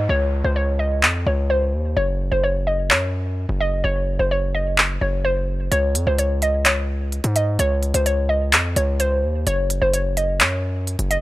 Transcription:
0.00 downlifter medium
0.09 0.43 C#2 loud
0.09 0.42 C#5 loud
0.44 1.04 C#2 loud
0.44 0.55 C5 medium
0.56 0.77 C#5 medium
0.79 1.23 D#5 medium
1.03 1.25 F2 loud
1.03 clap loud
1.26 1.75 C#2 loud
1.26 1.48 C#5 medium
1.50 1.94 C5 medium
1.73 1.96 D#2 loud
1.97 2.30 F#1 loud
1.97 2.30 C#5 loud
2.32 2.92 F#1 loud
2.32 2.42 C5 medium
2.43 2.65 C#5 medium
2.67 2.88 D#5 medium
2.91 3.46 F#2 loud
2.91 3.57 C#5 medium
2.91 clap loud
3.49 3.83 F#1 loud
3.60 3.82 D#5 medium
3.84 4.18 F#1 loud
3.84 4.17 C#5 loud
4.19 4.98 F#1 loud
4.19 4.30 C5 medium
4.31 4.52 C#5 loud
4.55 4.99 D#5 medium
4.78 clap loud
5.01 5.69 F#1 loud
5.01 5.23 C#5 medium
5.25 5.69 C5 medium
5.71 5.97 C#2 loud
5.71 6.05 C#5 loud
5.71 closed hi-hat medium
5.95 6.06 F2 loud
5.95 closed hi-hat medium
6.07 7.20 C#2 loud
6.07 6.18 C5 medium
6.19 6.40 C#5 medium
6.19 closed hi-hat medium
6.42 6.63 D#5 medium
6.42 closed hi-hat medium
6.65 7.32 C#5 medium
6.65 clap loud
6.65 closed hi-hat medium
7.12 closed hi-hat soft
7.24 7.58 G#2 loud
7.24 closed hi-hat medium
7.36 7.57 D#5 medium
7.36 closed hi-hat medium
7.59 7.93 C#2 loud
7.59 7.92 C#5 loud
7.59 closed hi-hat medium
7.83 closed hi-hat soft
7.94 8.54 C#2 loud
7.94 8.05 C5 medium
7.94 closed hi-hat medium
8.06 8.27 C#5 medium
8.06 closed hi-hat medium
8.29 8.73 D#5 medium
8.53 8.75 F2 loud
8.53 clap loud
8.53 closed hi-hat medium
8.76 9.25 C#2 loud
8.76 8.98 C#5 medium
8.76 closed hi-hat medium
9.00 9.44 C5 medium
9.00 closed hi-hat medium
9.23 9.46 D#2 loud
9.47 9.80 F#1 loud
9.47 9.80 C#5 loud
9.47 closed hi-hat medium
9.70 closed hi-hat medium
9.82 10.42 F#1 loud
9.82 9.92 C5 medium
9.94 10.15 C#5 medium
9.94 closed hi-hat medium
10.17 10.38 D#5 medium
10.17 closed hi-hat medium
10.40 10.96 F#2 loud
10.40 11.07 C#5 medium
10.40 clap loud
10.40 closed hi-hat medium
10.87 closed hi-hat soft
10.99 11.21 F#1 loud
10.99 closed hi-hat medium
11.11 11.21 D#5 medium
11.11 closed hi-hat medium

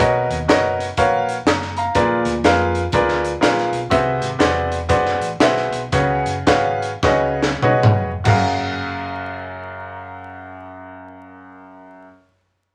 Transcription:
0.00 0.26 B1 loud
0.00 0.75 B2 medium
0.00 0.37 F#4 medium
0.00 0.37 A#4 medium
0.00 0.37 B4 medium
0.00 0.37 C#5 medium
0.00 0.37 D#5 medium
0.00 0.28 G#5 medium
0.00 kick loud
0.00 closed hi-hat loud
0.29 0.46 D#2 medium
0.29 closed hi-hat medium
0.48 0.90 F#1 medium
0.48 0.86 F#4 medium
0.48 0.86 A#4 medium
0.48 0.86 B4 medium
0.48 0.86 C#5 medium
0.48 0.86 D#5 loud
0.48 snare loud
0.48 closed hi-hat medium
0.80 closed hi-hat medium
0.97 1.39 A#1 loud
0.97 1.35 F#4 medium
0.97 1.35 A#4 medium
0.97 1.35 B4 medium
0.97 1.35 C#5 medium
0.97 1.35 F5 loud
0.97 kick loud
0.97 closed hi-hat medium
1.29 closed hi-hat medium
1.45 1.87 F#1 medium
1.45 1.76 A#5 medium
1.45 1.76 D#6 medium
1.45 snare loud
1.45 closed hi-hat loud
1.62 snare soft
1.77 2.24 F5 medium
1.77 2.24 A#5 medium
1.77 closed hi-hat medium
1.95 2.21 A#1 loud
1.95 2.71 A#2 medium
1.95 2.32 F4 medium
1.95 2.33 G#4 medium
1.95 2.32 A#4 medium
1.95 2.33 B4 medium
1.95 2.33 D5 medium
1.95 kick loud
1.95 closed hi-hat loud
2.25 2.41 D2 loud
2.25 closed hi-hat medium
2.43 2.85 F2 loud
2.43 2.81 F4 medium
2.43 2.81 G#4 medium
2.43 2.82 A#4 medium
2.43 2.82 B4 medium
2.43 2.82 F5 loud
2.43 snare loud
2.43 closed hi-hat medium
2.75 closed hi-hat medium
2.92 3.34 D2 loud
2.92 3.30 F4 medium
2.92 3.30 G#4 medium
2.92 3.30 A#4 medium
2.92 3.31 B4 medium
2.92 3.31 D5 medium
2.92 kick loud
2.92 closed hi-hat medium
3.08 snare soft
3.25 closed hi-hat medium
3.41 3.68 A#1 medium
3.41 3.79 F4 medium
3.41 3.79 G#4 medium
3.41 3.79 A#4 medium
3.41 3.79 B4 medium
3.41 3.79 F5 loud
3.41 snare loud
3.41 closed hi-hat loud
3.58 snare soft
3.72 3.88 B1 medium
3.72 closed hi-hat medium
3.90 4.17 C2 loud
3.90 4.67 C3 medium
3.90 4.28 F#4 medium
3.90 4.28 G#4 medium
3.90 4.28 B4 medium
3.90 4.28 C5 medium
3.90 4.28 E5 medium
3.90 kick loud
3.90 closed hi-hat medium
4.21 4.37 G#1 medium
4.21 closed hi-hat medium
4.39 4.89 E1 loud
4.39 4.77 F#4 medium
4.39 4.77 G#4 medium
4.39 4.77 B4 medium
4.39 4.77 C5 medium
4.39 4.77 D5 loud
4.39 snare loud
4.39 closed hi-hat medium
4.72 closed hi-hat medium
4.89 5.16 F#1 loud
4.89 5.27 F#4 medium
4.89 5.27 G#4 medium
4.89 5.28 B4 medium
4.89 5.28 C5 medium
4.89 5.28 D5 medium
4.89 kick loud
4.89 closed hi-hat loud
5.06 snare soft
5.20 5.37 A1 medium
5.20 closed hi-hat medium
5.40 5.68 B1 medium
5.40 5.80 F#4 medium
5.40 5.80 G#4 medium
5.40 5.80 B4 medium
5.40 5.80 C5 medium
5.40 5.80 E5 medium
5.40 snare loud
5.40 closed hi-hat loud
5.57 snare soft
5.72 5.89 B1 medium
5.72 closed hi-hat medium
5.92 6.21 C#2 loud
5.92 6.78 C#3 medium
5.92 6.33 F#4 medium
5.92 6.34 G#4 medium
5.92 6.33 B4 medium
5.92 6.34 C#5 medium
5.92 6.34 F#5 loud
5.92 kick loud
5.92 closed hi-hat loud
6.25 6.43 F#1 loud
6.25 closed hi-hat medium
6.47 6.95 G#1 medium
6.47 6.89 F#4 medium
6.47 6.89 G#4 medium
6.47 6.90 B4 medium
6.47 6.90 C#5 medium
6.47 6.90 F5 loud
6.47 kick medium
6.47 snare loud
6.47 closed hi-hat medium
6.82 closed hi-hat medium
7.03 7.53 C#2 loud
7.03 7.98 C#3 medium
7.03 7.48 F#4 medium
7.03 7.48 G#4 medium
7.03 7.48 B4 medium
7.03 7.48 C#5 medium
7.03 7.48 D#5 loud
7.03 kick loud
7.03 snare medium
7.43 snare medium
7.62 7.95 B1 medium
7.62 8.10 F#4 medium
7.62 8.10 G#4 medium
7.62 8.10 B4 medium
7.62 8.10 C#5 medium
7.62 8.10 D#5 medium
7.62 mid tom medium
7.83 floor tom loud
8.00 8.21 F1 medium
8.24 12.04 F#1 loud
8.24 12.05 F#2 medium
8.24 12.03 F#4 medium
8.24 12.05 G#4 medium
8.24 12.06 A#4 medium
8.24 kick loud
8.24 floor tom loud
8.24 crash medium
8.28 12.07 F5 loud

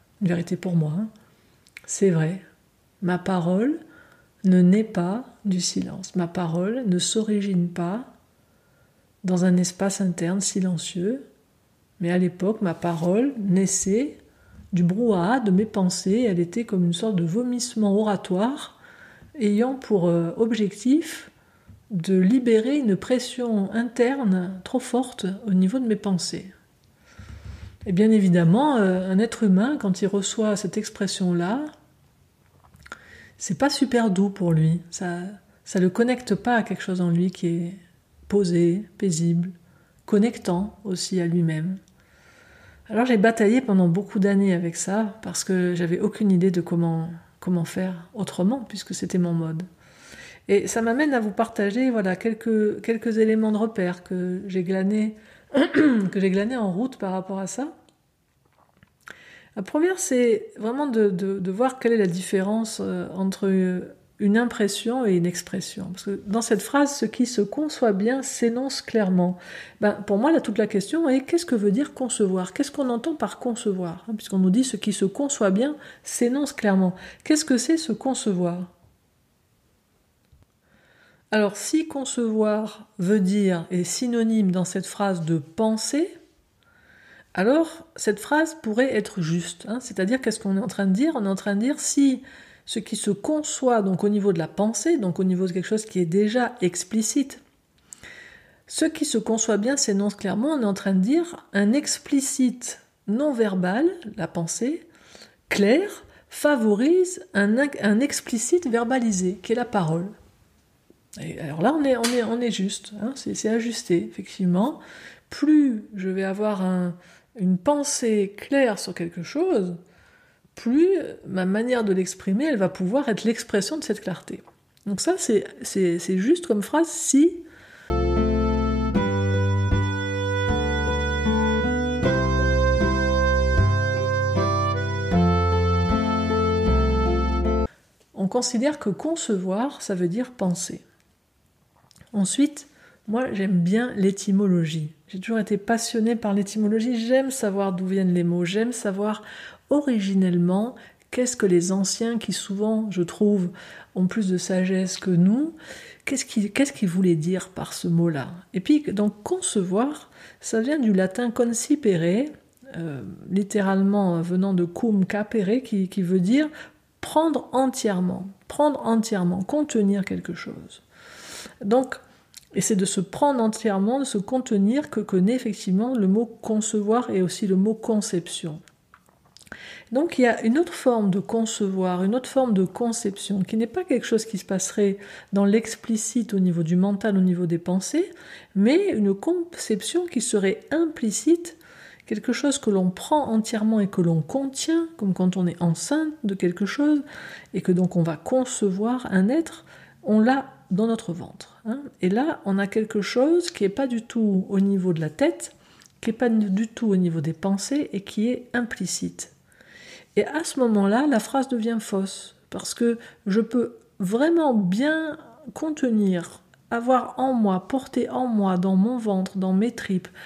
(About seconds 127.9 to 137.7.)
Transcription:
127.90 128.90 C2 medium
127.90 128.90 C3 medium
127.90 128.90 F3 medium
127.90 128.15 A3 medium
127.90 128.16 C4 medium
127.90 128.89 F4 medium
127.90 128.90 A4 medium
127.90 128.95 A4 medium
128.16 128.89 A3 medium
128.16 128.94 C4 medium
128.94 129.68 G2 medium
128.94 131.25 G3 medium
128.94 129.71 D4 medium
128.94 129.72 G4 medium
128.94 129.69 B4 medium
128.94 129.33 B4 medium
129.34 130.11 B4 medium
129.71 130.45 G2 medium
129.71 131.99 D4 medium
129.71 131.99 G4 medium
129.71 132.10 B4 loud
130.48 131.99 D2 medium
130.48 132.03 D3 medium
130.87 131.99 B4 medium
131.25 131.63 A3 medium
131.64 132.03 B3 medium
132.03 132.77 C2 loud
132.03 133.56 C3 medium
132.03 132.79 G3 medium
132.03 132.80 E4 medium
132.03 133.95 G4 medium
132.03 134.43 C5 loud
132.03 132.41 C5 medium
132.42 135.52 C5 medium
132.80 133.54 C2 medium
132.80 134.34 G3 medium
132.80 134.35 E4 medium
133.57 135.08 G2 medium
133.57 135.08 C3 medium
133.96 135.08 G4 medium
134.35 135.13 G3 medium
134.35 135.09 E4 medium
134.35 134.72 D5 loud
134.75 135.14 B4 medium
135.11 135.85 F2 loud
135.11 137.66 F3 medium
135.11 137.41 A4 loud
135.52 136.29 A4 medium
135.89 136.63 F2 medium
135.89 137.43 A3 medium
135.89 137.44 C4 medium
136.30 137.66 A4 medium
136.66 137.66 C2 medium
136.66 137.66 C3 medium
137.06 137.66 F4 medium
137.44 137.66 A3 medium
137.44 137.66 C4 medium
137.44 137.66 A4 medium

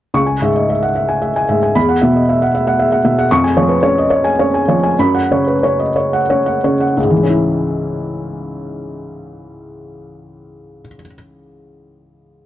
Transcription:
0.14 1.71 C#2 soft
0.14 0.36 C#6 medium
0.26 0.49 G#5 soft
0.42 0.85 G#2 soft
0.42 0.64 E5 soft
0.56 0.69 D#5 soft
0.70 0.91 E5 soft
0.83 0.96 F#5 soft
0.96 1.17 E5 soft
1.09 1.30 G#5 soft
1.22 1.43 E5 soft
1.36 1.57 G#5 soft
1.49 1.76 G#2 soft
1.49 1.70 E5 soft
1.63 1.76 G#5 soft
1.75 3.25 E2 soft
1.75 1.96 B5 medium
1.89 2.09 F#5 soft
2.02 2.43 B2 soft
2.02 2.22 E5 soft
2.16 2.28 D#5 soft
2.29 2.48 E5 medium
2.42 2.54 F#5 soft
2.55 2.74 E5 soft
2.67 2.87 F#5 soft
2.79 2.99 E5 medium
2.92 3.12 F#5 medium
3.05 3.30 B2 soft
3.05 3.25 E5 medium
3.19 3.30 F#5 medium
3.31 4.93 F2 medium
3.31 3.51 C#6 medium
3.44 3.64 G#5 medium
3.57 3.98 F3 medium
3.57 3.77 C#5 medium
3.69 3.82 B4 soft
3.83 4.25 C#4 medium
3.83 4.03 C#5 medium
3.98 4.10 D#5 soft
4.10 4.31 C#5 medium
4.24 4.46 G#5 medium
4.39 4.85 C#4 soft
4.39 4.61 C#5 medium
4.54 4.76 G#5 medium
4.68 4.98 F3 soft
4.68 4.91 C#5 soft
4.83 4.97 G#5 soft
4.99 6.94 F#2 medium
4.99 5.23 B5 medium
5.15 5.39 F#5 soft
5.31 5.82 C#3 soft
5.31 5.56 C#5 soft
5.47 5.62 B4 soft
5.63 6.16 C#4 soft
5.63 5.88 C#5 soft
5.79 5.95 D#5 soft
5.96 6.22 C#5 soft
6.13 6.39 F#5 soft
6.30 6.85 C#4 soft
6.30 6.57 C#5 soft
6.46 6.74 F#5 soft
6.64 6.98 C#3 soft
6.64 6.91 C#5 soft
6.80 6.97 F#5 soft
6.97 10.81 C#2 medium
7.04 10.88 G#2 soft
7.10 10.94 E3 soft
7.16 11.00 G#3 soft
7.23 11.07 C#4 soft
7.29 11.13 E4 soft

